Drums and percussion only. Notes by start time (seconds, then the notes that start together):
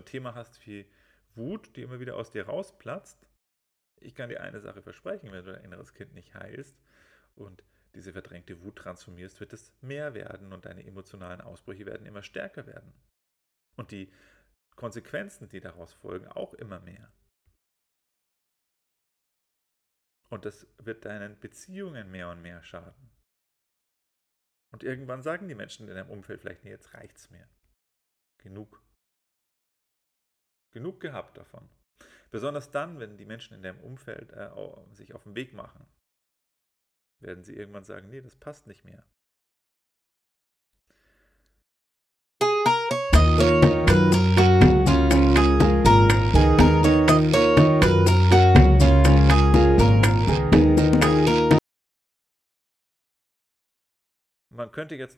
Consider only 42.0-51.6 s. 43.13 high bongo, high conga, high timbale, long guiro, claves, maracas
43.38 high conga, maracas
43.62 high bongo, high conga, high timbale, short guiro, maracas
43.87 high conga, high timbale, short guiro, claves, maracas
44.12 high bongo, high conga, long guiro, maracas
44.36 high conga, high timbale, maracas
44.61 high bongo, low bongo, high conga, high timbale, low timbale, short guiro, claves, maracas
44.86 high conga, short guiro, maracas
45.11 high bongo, high conga, high timbale, long guiro, maracas
45.35 high bongo, high conga, high timbale, claves, maracas
45.60 high bongo, high conga, short guiro, maracas
45.85 short guiro, maracas
46.09 high bongo, high conga, high timbale, long guiro, claves, maracas
46.34 high bongo, high conga, maracas
46.59 high bongo, low bongo, high conga, high timbale, low timbale, short guiro, maracas
46.83 high bongo, high conga, short guiro, maracas
47.08 high bongo, high conga, high timbale, long guiro, claves, maracas
47.33 high conga, maracas
47.57 high bongo, high conga, high timbale, short guiro, maracas
47.82 high conga, high timbale, short guiro, claves, maracas
48.06 high bongo, high conga, long guiro, maracas
48.31 high conga, high timbale, maracas
48.56 high bongo, low bongo, high conga, high timbale, low timbale, short guiro, claves, maracas
48.80 high conga, short guiro, maracas
49.05 high bongo, high conga, high timbale, long guiro, maracas
49.29 high bongo, high conga, high timbale, claves, maracas
49.54 high bongo, high conga, short guiro, maracas
49.79 short guiro, maracas
50.03 high bongo, high conga, high timbale, long guiro, claves, maracas
50.28 high bongo, high conga, maracas
50.53 high bongo, low bongo, high conga, high timbale, low timbale, short guiro, maracas
50.77 high bongo, high conga, short guiro, maracas
50.93 low bongo
51.02 high bongo, high conga, high timbale, long guiro, claves, maracas
51.26 high conga, maracas
51.51 high bongo, high conga, high timbale, short guiro, maracas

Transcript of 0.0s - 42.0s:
Thema hast wie Wut, die immer wieder aus dir rausplatzt, ich kann dir eine Sache versprechen, wenn du dein inneres Kind nicht heilst und diese verdrängte Wut transformierst, wird es mehr werden und deine emotionalen Ausbrüche werden immer stärker werden. Und die Konsequenzen, die daraus folgen, auch immer mehr. Und das wird deinen Beziehungen mehr und mehr schaden. Und irgendwann sagen die Menschen in deinem Umfeld vielleicht, nee, jetzt reicht's mir. Genug. Genug gehabt davon. Besonders dann, wenn die Menschen in deinem Umfeld äh, sich auf den Weg machen, werden sie irgendwann sagen, nee, das passt nicht mehr.